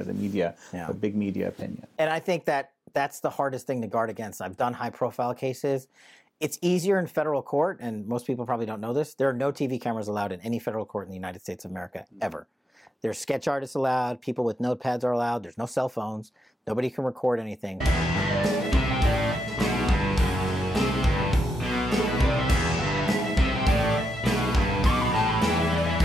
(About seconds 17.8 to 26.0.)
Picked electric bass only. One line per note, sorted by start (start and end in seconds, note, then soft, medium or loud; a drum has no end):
17.85 18.12 E1 medium
18.15 18.42 G1 loud
18.72 18.99 C2 medium
19.02 19.29 A1 loud
19.29 muted picked electric bass stroke soft
19.58 19.86 B1 loud
19.89 20.16 G1 medium
20.18 20.72 F#1 medium
20.74 21.02 C2 medium
21.04 21.31 G1 medium
21.33 21.60 E1 medium
21.62 22.16 B1 loud
22.20 22.48 C2 medium
22.50 22.77 E1 medium
22.78 23.06 G1 loud
23.07 muted picked electric bass stroke soft
23.37 23.64 C2 loud
23.67 23.94 A1 medium
23.95 muted picked electric bass stroke soft
24.24 24.51 B1 medium
24.55 24.81 G1 medium
24.83 25.10 B1 loud
25.13 25.39 A1 loud
25.41 25.96 E2 medium
26.00 26.04 E1 loud